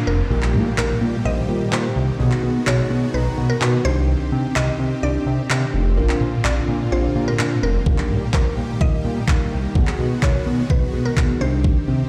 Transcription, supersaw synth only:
Already playing: D3 A#3 C4 F4
0.31 D#3 G3 G4
2.20 G#3 B3 F#4
3.85 C4 G4
5.97 D3 A#3 F4
7.86 D#3 G3 G4
9.75 G#3 B3 F#4
11.41 C4 G4

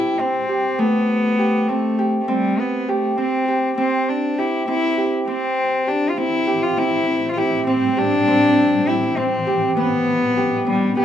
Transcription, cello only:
Already playing: E4
0.20 C4
0.80 B3
1.69 A3
2.21 A3
2.29 G3
2.59 B3
2.89 A3
3.19 C4
3.78 C4
4.09 D4
4.39 E4
4.68 E4
5.28 C4
5.88 D4
6.09 F4
6.18 E4
6.62 F4
6.78 E4
7.31 F4
7.38 E4
7.67 C4
7.98 D4
8.88 E4
9.18 C4
9.77 B3
10.69 G3
10.98 B3

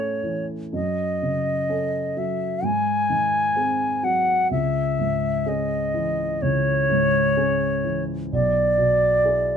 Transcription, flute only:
Already playing: C#5
0.74 D#5
2.18 E5
2.65 G#5
4.04 F#5
4.51 E5
5.49 D#5
6.42 C#5
8.33 D5

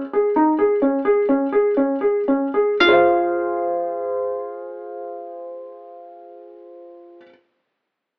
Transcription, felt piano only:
0.13 G#4
0.36 D#4
0.59 G#4
0.82 C#4
1.05 G#4
1.29 C#4
1.52 G#4
1.77 C#4
2.01 G#4
2.28 C#4
2.54 G#4
2.80 F4
2.85 G#4 C5
2.93 F5

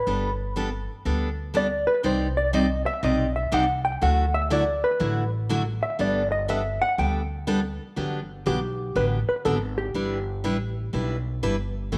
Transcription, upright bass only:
0.07 G1
1.05 D2
2.04 C2
3.03 B1
3.52 C2
4.02 D2
5.01 A1
5.99 G1
6.98 D2
7.97 G1
8.46 B1
8.96 A1
9.28 muted upright bass stroke
9.45 G#1
9.94 G1
10.44 A1
10.93 B1
11.43 G1
11.92 A1

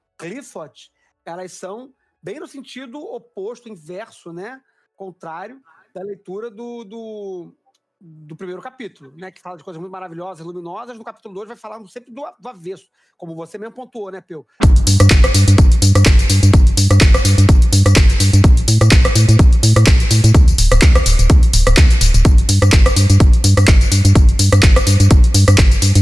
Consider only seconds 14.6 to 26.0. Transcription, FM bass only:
14.63 G1
14.87 G2
15.00 G2
15.11 G1
15.34 G2
15.48 G2
15.58 G1
15.82 G2
15.95 G2
16.06 G1
16.30 G2
16.43 G2
16.53 G1
16.77 G2
16.90 G2
17.01 G1
17.25 G2
17.38 G2
17.49 G1
17.72 G2
17.86 G2
17.96 G1
18.20 G2
18.33 G2
18.44 A1
18.68 A2
18.81 A2
18.92 A1
19.15 A2
19.28 A2
19.39 A1
19.63 A2
19.76 A2
19.87 A1
20.11 A2
20.24 A2
20.34 D2
20.58 D1
20.72 D1
20.82 D2
21.06 D1
21.19 D1
21.30 D2
21.53 D1
21.67 D1
21.77 D2
22.01 D1
22.14 D1
22.25 G1
22.49 G2
22.62 G2
22.73 G1
22.96 G2
23.10 G2
23.20 G1
23.44 G2
23.57 G2
23.68 G1
23.92 G2
24.05 G2
24.15 G1
24.39 G2
24.52 G2
24.63 G1
24.87 G2
25.00 G2
25.11 G1
25.34 G2
25.48 G2
25.58 G1
25.82 G2
25.95 G2

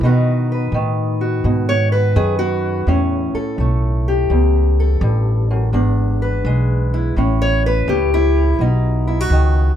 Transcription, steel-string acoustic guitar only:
0.03 B2 D#3 D#4 F#4 B4
0.52 B4
0.74 D#3
1.21 F#4
1.45 B2
1.69 C#5
1.92 F#4 B4
2.16 D#3 G#4
2.39 F#4
2.88 A2 C#4
3.35 A4
3.60 A3
4.08 G4
4.31 E2
4.80 A4
5.03 G2
5.51 F#2
5.73 E2 D4
6.22 B4
6.46 G#3
6.94 E4
7.17 A2 C#4
7.42 C#5
7.66 B4
7.88 A3 G4
8.14 E4
8.60 B2 D#4
9.07 E4
9.21 F#4
9.32 D#3

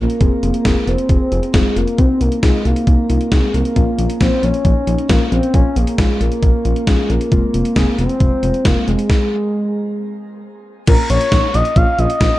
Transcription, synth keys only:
0.00 C#4 F4 A#4
0.21 C4 F4 G#4
0.43 C4 F4 G#4
0.65 C4 F4 G#4
0.87 C4 F4 A#4
1.09 C4 F4 G#4
1.31 C4 F4 G#4
1.54 C4 F4 G#4
1.76 C4 F4 G#4
1.98 C4 D#4 F#4
2.21 C4 D#4 F#4
2.43 C4 D#4 F4
2.65 C4 D#4 F#4
2.87 C4 D#4 F#4
3.10 C4 D#4 F4
3.32 C4 D#4 F#4
3.54 C4 D#4 F#4
3.76 A#3 C#4 F4
3.98 A#3 C#4 F4
4.21 A#3 C#4 F4
4.43 A#3 C#4 F4
4.65 A#3 C#4 D#4
4.87 A#3 C#4 D#4
5.09 A#3 C#4 F4
5.32 A#3 C#4 F4
5.54 A#3 C#4 F4
5.76 A#3 C#4 G#4
5.98 A#3 C#4 F4
6.20 A#3 C#4 F4
6.43 A#3 C#4 F4
6.65 A#3 C#4 F4
6.87 A#3 C#4 F4
7.09 A#3 C#4 F4
7.32 G#3 C4 F4
7.54 G#3 C4 F4
7.76 G#3 C4 G#4
7.98 G#3 C4 F4
8.21 G#3 C4 F4
8.43 G#3 C4 F4
8.65 G#3 C4 F4
8.87 G#3 C4 G#4
10.87 A#3 C#4 F4
11.10 A#3 C#4 F4
11.32 A#3 C#4 D#4
11.54 A#3 C#4 F4
11.76 A#3 C#4 F4
11.98 A#3 C#4 F4
12.21 A#3 C#4 F4

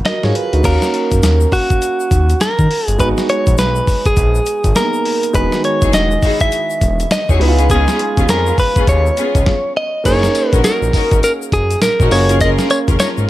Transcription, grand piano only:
Already playing: A#3 B3 D#4 F#4
0.06 F#4 A#4
0.23 F4 G#4
0.53 D#4 F#4
0.63 A#3 C#4 F#4 F5
2.98 G#3 B3 D#4 F#4
4.75 A#3 B3 D#4 G#4
5.33 D#3 G#3 B3 F#4
7.39 G#3 B3 D#4 E4
7.48 F4
10.04 A#3 C#4 D#4 G#4
12.10 A#3 C#4 F4 G#4

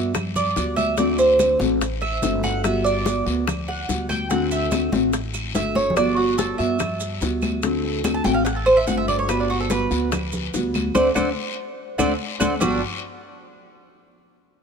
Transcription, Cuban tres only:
Already playing: E5
0.36 D5
0.76 E5
0.98 D5
1.19 C5
2.01 E5
2.44 F#5
2.64 E5
2.84 D5
3.68 F#5
4.09 G5
4.30 F#5
4.51 E5
5.55 E5
5.76 C#5
5.97 D5
6.17 F#4
6.38 A4
6.58 E5
8.14 A5
8.24 G5
8.34 F5
8.45 F#5
8.56 A4
8.66 C5
8.77 E5
8.87 F#5
8.97 E5
9.08 D5
9.19 C#5
9.29 B4
9.40 D4
9.50 F#4
9.60 A4
9.71 B4
10.95 C5 D5 F#5
11.15 C5 D5 F#5
11.98 C5 D5 F#5
12.40 C5 D5 F#5
12.60 G3 D4 F#4

